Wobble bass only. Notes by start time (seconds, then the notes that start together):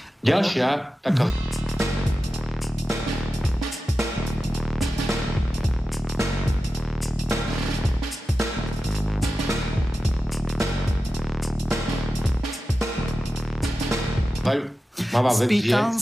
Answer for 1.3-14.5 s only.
Already playing: D#1
1.79 F#1
2.23 D#1
3.06 D#1
4.16 D#1
4.44 D#1
5.26 D#1
5.64 D#1
6.19 F#1
6.64 D#1
7.46 D#1
8.56 D#1
8.84 G#1
9.39 D#1
9.77 D#1
10.05 D#1
10.60 F#1
11.05 D#1
11.87 D#1
12.97 D#1
13.25 D#1
14.07 D#1